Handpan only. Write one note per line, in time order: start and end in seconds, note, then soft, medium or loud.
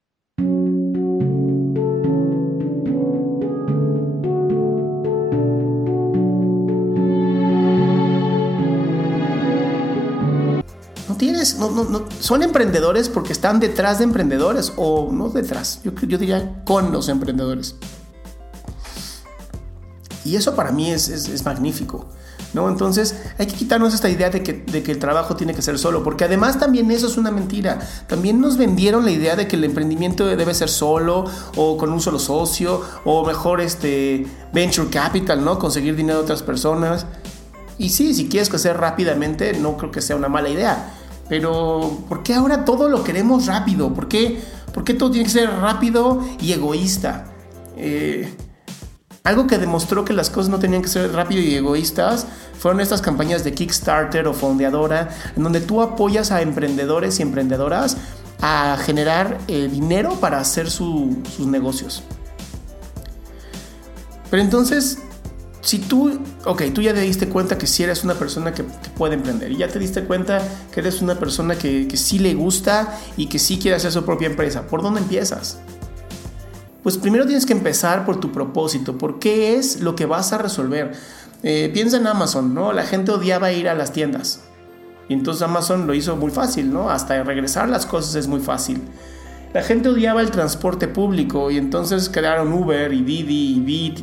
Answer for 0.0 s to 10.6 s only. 0.38 1.17 F#3 medium
0.38 0.94 C#4 medium
0.95 1.22 F#4 medium
1.20 1.99 C#3 medium
1.20 1.76 A3 medium
1.76 2.03 A4 medium
2.04 2.82 E3 medium
2.04 2.59 C#4 medium
2.60 2.87 D4 medium
2.86 3.64 B3 medium
2.86 3.41 C#4 medium
3.41 3.68 G#4 medium
3.68 4.46 D3 medium
3.68 4.23 A3 medium
4.24 4.51 F#4 medium
4.50 5.28 A3 medium
5.04 5.32 A4 medium
5.32 6.10 B2 medium
5.32 5.87 D4 medium
5.86 6.14 F#4 medium
6.14 6.92 F#3 medium
6.14 6.69 D4 medium
6.68 6.96 A4 medium
6.96 7.74 F#3 medium
6.96 7.50 C#4 medium
7.49 7.77 F#4 medium
7.77 8.55 C#3 medium
7.77 8.32 A3 medium
8.32 8.59 A4 medium
8.59 9.37 E3 medium
8.59 9.13 C#4 medium
9.14 9.41 D4 medium
9.41 10.18 B3 medium
9.41 9.95 C#4 medium
9.96 10.23 G#4 medium
10.21 10.61 D3 medium
10.21 10.61 A3 medium